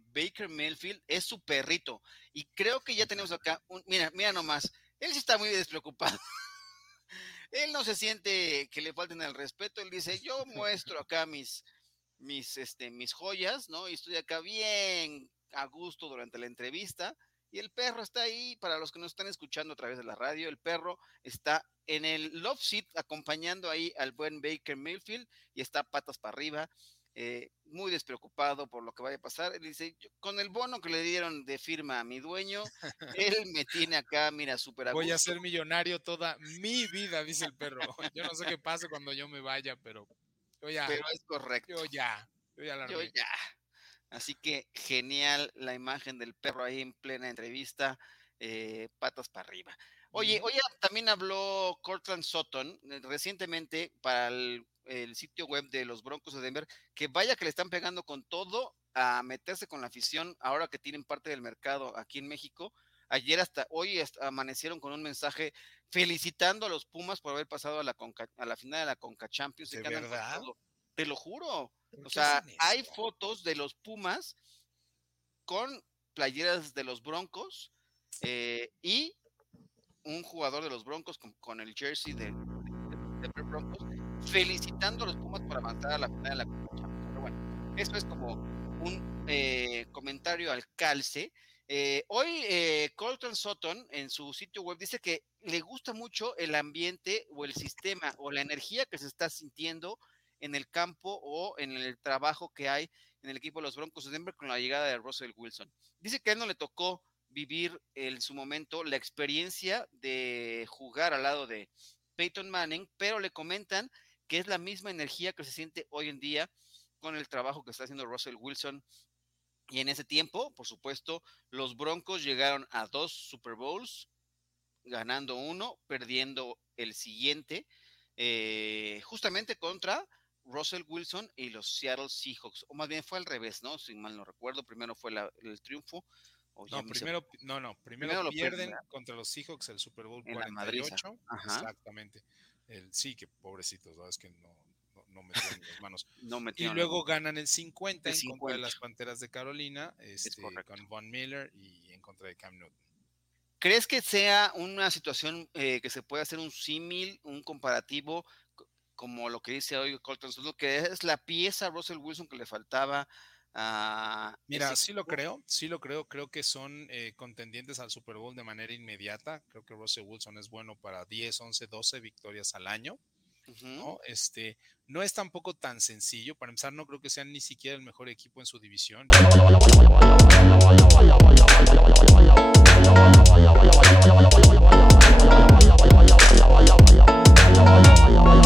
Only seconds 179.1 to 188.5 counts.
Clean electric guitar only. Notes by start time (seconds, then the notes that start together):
180.02 A#3 C#4 E4 A4
182.37 A#3 C#4 E4 A4
182.96 A#3 C#4 E4 A#4
184.72 A#3 C#4 E4 A4
185.31 A#3 C#4 E4 A#4
187.08 A#3 C#4 E4 A4
187.66 A#3 C#4 E4 A#4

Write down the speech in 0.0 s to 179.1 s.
Baker Mayfield es su perrito. Y creo que ya tenemos acá, un, mira, mira nomás, él sí está muy despreocupado. él no se siente que le falten el respeto, él dice, yo muestro acá mis, mis, este, mis joyas, ¿no? Y estoy acá bien a gusto durante la entrevista. Y el perro está ahí, para los que nos están escuchando a través de la radio, el perro está en el love seat acompañando ahí al buen Baker Mayfield y está patas para arriba, eh, muy despreocupado por lo que vaya a pasar. Él dice, con el bono que le dieron de firma a mi dueño, él me tiene acá, mira, súper Voy a ser millonario toda mi vida, dice el perro. Yo no sé qué pase cuando yo me vaya, pero yo ya. Pero es correcto. Yo ya, yo ya la Yo ya. Así que genial la imagen del perro ahí en plena entrevista. Eh, patas para arriba. Oye, hoy también habló Cortland Sutton eh, recientemente para el, sitio web de los Broncos de Denver, que vaya que le están pegando con todo a meterse con la afición ahora que tienen parte del mercado aquí en México. Ayer hasta hoy amanecieron con un mensaje felicitando a los Pumas por haber pasado a la, a la final de la Conca Champions. ¿De verdad? Te lo juro. O sea, hay fotos de los Pumas con playeras de los Broncos eh, y un jugador de los Broncos con, el jersey de, de, Broncos, felicitando a los Pumas por avanzar a la final de la Pero bueno, eso es como un eh, comentario al calce. Eh, hoy Colton Sutton en su sitio web dice que le gusta mucho el ambiente o el sistema o la energía que se está sintiendo en el campo o en el trabajo que hay en el equipo de los Broncos de Denver con la llegada de Russell Wilson. Dice que a él no le tocó vivir en su momento la experiencia de jugar al lado de Peyton Manning, pero le comentan que es la misma energía que se siente hoy en día con el trabajo que está haciendo Russell Wilson. Y en ese tiempo, por supuesto, los Broncos llegaron a dos Super Bowls, ganando uno, perdiendo el siguiente, eh, justamente contra Russell Wilson y los Seattle Seahawks, o más bien fue al revés, ¿no? Si mal no recuerdo, primero fue el triunfo no, primero, no, no, primero, pierden contra los Seahawks el Super Bowl 48. Exactamente. El, sí, que pobrecitos, ¿sabes? Que no, no, metieron las manos. y luego ganan el 50, en contra de las Panteras de Carolina, este, con Von Miller y en contra de Cam Newton. ¿Crees que sea una situación eh, que se puede hacer un símil, un comparativo, como lo que dice hoy Colton que es la pieza Russell Wilson que le faltaba Mira, sí lo creo, sí lo creo, creo que son eh, contendientes al Super Bowl de manera inmediata, creo que Russell Wilson es bueno para 10, 11, 12 victorias al año. ¿no? Este, no es tampoco tan sencillo. Para empezar, no creo que sean ni siquiera el mejor equipo en su división.